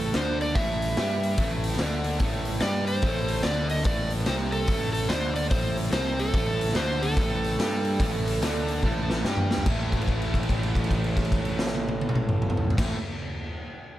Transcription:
Already playing: A1 A2 A3 A4
0.14 D2 D3 D4 C5, snare, open hi-hat
0.41 D5, open hi-hat
0.55 A1 A2 A3 E5, kick, open hi-hat
0.82 open hi-hat
0.97 G2 G3 G4, snare, open hi-hat
1.23 open hi-hat
1.38 A1 A2 A3, kick, open hi-hat
1.64 open hi-hat
1.72 snare
1.79 D2 D3 D4, snare, open hi-hat
2.04 open hi-hat
2.20 A1 A2 A3, kick, open hi-hat
2.45 open hi-hat
2.60 G2 G3 G4 D5, snare, open hi-hat
2.87 C5, open hi-hat
3.02 A1 A2 A3, kick, open hi-hat
3.28 open hi-hat
3.43 D2 D3 D4 D5, snare, open hi-hat
3.69 D#5, open hi-hat
3.78 snare
3.84 A1 A2 A3 D5, kick, open hi-hat
4.10 open hi-hat
4.26 C2 C3 C4 C5, snare, open hi-hat
4.52 A4, open hi-hat
4.67 A1 A2 A3, kick, open hi-hat
4.93 A4, open hi-hat
5.09 D2 D3 D4 C5, snare, open hi-hat
5.36 D5, open hi-hat
5.50 A1 A2 A3 C5, kick, open hi-hat
5.77 open hi-hat
5.92 C2 C3 C4 C5, snare, open hi-hat
6.19 A4, open hi-hat
6.33 A1 A2 A3, kick, open hi-hat
6.61 open hi-hat
6.69 snare
6.75 D2 D3 D4 C5, snare, open hi-hat
7.02 A4, open hi-hat
7.10 snare
7.17 A1 A2 A3, kick, open hi-hat
7.44 open hi-hat
7.59 G2 G3 G4, snare, open hi-hat
7.85 open hi-hat
8.00 A1 A2 A3, kick, open hi-hat
8.27 open hi-hat
8.41 D2 D3 D4, snare, open hi-hat
8.68 open hi-hat
8.83 A1 A2 A3, kick
9.10 snare
9.25 G2 G3 G4, snare
9.37 mid tom
9.51 snare
9.58 floor tom
9.66 A1 A2 E3, kick, crash
9.70 A3
9.92 kick, crash
10.01 crash
10.08 kick, crash
10.22 crash
10.34 kick, crash
10.43 crash
10.49 kick, crash
10.63 crash
10.75 kick, crash
10.84 crash
10.91 kick, crash
11.04 crash
11.17 kick, crash
11.25 crash
11.32 kick, crash
11.45 crash
11.59 snare
11.67 snare
11.75 high tom
11.89 high tom
12.01 high tom
12.09 mid tom
12.15 mid tom
12.29 mid tom
12.42 mid tom
12.50 mid tom
12.57 floor tom
12.70 floor tom
12.77 A1 A2 E3, kick, snare, crash
12.82 A3

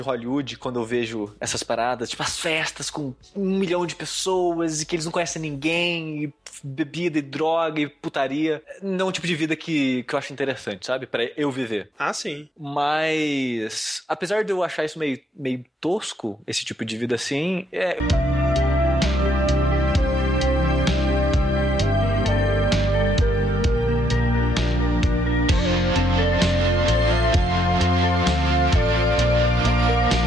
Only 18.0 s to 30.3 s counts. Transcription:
Already playing: A#2 F3 A#3 D4 A#4
18.08 C2 C3 E3 G3 C4 G4, kick, closed hi-hat
18.12 E5
18.33 D4
18.56 C2 G4, closed hi-hat
18.78 E4
19.02 C2 G3 D5, snare, closed hi-hat
19.25 G4
19.48 C2 E4, closed hi-hat
19.71 G4
19.94 C2 C3 C5, kick, closed hi-hat
20.17 D4
20.40 C2 G4, closed hi-hat
20.64 E4
20.86 C2 G3 D5, snare, closed hi-hat
21.09 G4
21.33 C2 E4, kick, closed hi-hat
21.56 G4
21.79 G1 G2 D3 A#3 E5, closed hi-hat
22.02 A#3
22.25 G1 A4 D5, closed hi-hat
22.48 G4
22.71 G1 G3, snare, closed hi-hat
22.94 A4
23.18 G1 G4 A#4, kick, closed hi-hat
23.64 A#1 A#2 F3 D4, kick, closed hi-hat
23.87 A#3
24.10 A#1 A#4, closed hi-hat
24.34 D4
24.56 A#1 F3, snare, closed hi-hat
24.80 A#4
25.03 A#1 D4, kick, closed hi-hat
25.26 A#4
25.49 F1 F3 C4 F4 A4 C5 F5 C6, kick, closed hi-hat, crash
25.53 A4
25.58 D5
25.65 C5
25.72 F4
25.95 F1 C4 F4 A4, closed hi-hat
26.00 C4
26.18 A4 D5
26.40 F1 F3 C4 F4, snare, closed hi-hat, tambourine
26.45 A4
26.64 F4
26.86 A1 F4 A4, closed hi-hat
26.91 C4
27.10 F4 E5
27.32 F1 F3 C4 F4 A4 F5 D6, kick, closed hi-hat
27.57 F4
27.80 F2 C4 F4 A4, closed hi-hat
27.84 C4
28.03 A4
28.26 D2 F3 C4 F4, snare, closed hi-hat, tambourine
28.31 A4
28.49 F4
28.72 A1 F4 A4 D5, kick, closed hi-hat
28.77 C4
28.96 F4
29.18 A#1 A#2 D3 F3 A#3 D4 A#4 D5, closed hi-hat
29.22 A#4
29.42 D4
29.64 A#1 A#3 D4 A#4 F5, closed hi-hat
29.68 F3 A#3
29.88 A#4
30.10 A#1 F3 A#3 D4, snare, closed hi-hat, tambourine
30.15 A#4

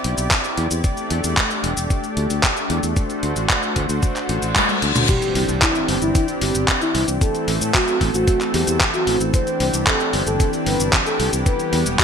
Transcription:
Already playing: C4 E4 G4 D5
0.04 B1, closed hi-hat
0.18 B1, closed hi-hat, cabasa
0.31 kick, clap, closed hi-hat, cabasa
0.44 closed hi-hat, cabasa
0.57 E2, closed hi-hat
0.71 E2, closed hi-hat, cabasa
0.84 A3 D4 G4, kick, closed hi-hat, cabasa
0.97 closed hi-hat, cabasa
1.10 E2, closed hi-hat
1.24 E2, closed hi-hat, cabasa
1.37 kick, clap, closed hi-hat, cabasa
1.51 closed hi-hat, cabasa
1.64 E1, closed hi-hat
1.77 E1, closed hi-hat, cabasa
1.90 kick, closed hi-hat, cabasa
2.04 closed hi-hat, cabasa
2.17 D2, closed hi-hat
2.30 D2, closed hi-hat, cabasa
2.43 kick, clap, closed hi-hat, cabasa
2.57 closed hi-hat, cabasa
2.70 E2, closed hi-hat
2.83 E2, closed hi-hat, cabasa
2.96 F#4 C5, kick, closed hi-hat, cabasa
3.10 closed hi-hat, cabasa
3.23 D2, closed hi-hat
3.36 A1, closed hi-hat, cabasa
3.50 kick, clap, closed hi-hat, cabasa
3.63 closed hi-hat, cabasa
3.76 D2, kick, closed hi-hat
3.89 D2, closed hi-hat, cabasa
4.03 kick, closed hi-hat, reverse cymbal, cabasa
4.16 clap, closed hi-hat, cabasa
4.29 A1, closed hi-hat
4.42 A1, closed hi-hat, cabasa
4.56 kick, clap, closed hi-hat, high tom, cabasa
4.69 closed hi-hat, high tom, cabasa
4.82 D2, closed hi-hat
4.96 D2, closed hi-hat, mid tom, cabasa
5.09 E3 C4 D4 G4, kick, closed hi-hat, crash, impact, cabasa
5.22 closed hi-hat, cabasa
5.35 C2, open hi-hat
5.49 C2, closed hi-hat, cabasa
5.62 E4, kick, clap, closed hi-hat, cabasa
5.75 closed hi-hat, cabasa
5.88 G1, open hi-hat
6.02 G1 E4, closed hi-hat, cabasa
6.15 kick, closed hi-hat, cabasa
6.28 closed hi-hat, cabasa
6.41 G1 G4, open hi-hat
6.55 G1, closed hi-hat, cabasa
6.68 kick, clap, closed hi-hat, cabasa
6.81 E4, closed hi-hat, cabasa
6.95 C2, open hi-hat
7.08 C2, closed hi-hat, cabasa
7.21 A3 C4 A4, kick, closed hi-hat, cabasa
7.35 closed hi-hat, cabasa
7.48 A1, open hi-hat
7.61 A2, closed hi-hat, cabasa
7.74 F#4, kick, clap, closed hi-hat, cabasa
7.88 closed hi-hat, cabasa
8.01 A1, kick, open hi-hat
8.14 A1 F#4, closed hi-hat, cabasa
8.28 kick, closed hi-hat, cabasa
8.41 clap, closed hi-hat, cabasa
8.54 E2 G4, open hi-hat
8.67 E2, closed hi-hat, cabasa
8.81 kick, clap, closed hi-hat, cabasa
8.94 F#4, closed hi-hat, cabasa
9.07 A1, open hi-hat
9.20 A1, closed hi-hat, cabasa
9.34 D4 G4 C5, kick, closed hi-hat, cabasa
9.47 closed hi-hat, cabasa
9.60 C2, open hi-hat
9.73 C2, closed hi-hat, cabasa
9.87 A4, kick, clap, closed hi-hat, cabasa
10.00 closed hi-hat, cabasa
10.13 G1, open hi-hat
10.27 G1 A4, closed hi-hat, cabasa
10.40 kick, closed hi-hat, cabasa
10.53 closed hi-hat, cabasa
10.66 G1 B4, open hi-hat
10.80 G1, closed hi-hat, cabasa
10.93 kick, clap, closed hi-hat, cabasa
11.06 A4, closed hi-hat, cabasa
11.20 C2, open hi-hat
11.33 C2, closed hi-hat, cabasa
11.46 G3 B3 B4, kick, closed hi-hat, cabasa
11.60 closed hi-hat, cabasa
11.73 E2, open hi-hat
11.86 E1, closed hi-hat, cabasa
11.99 G4, kick, clap, closed hi-hat, cabasa

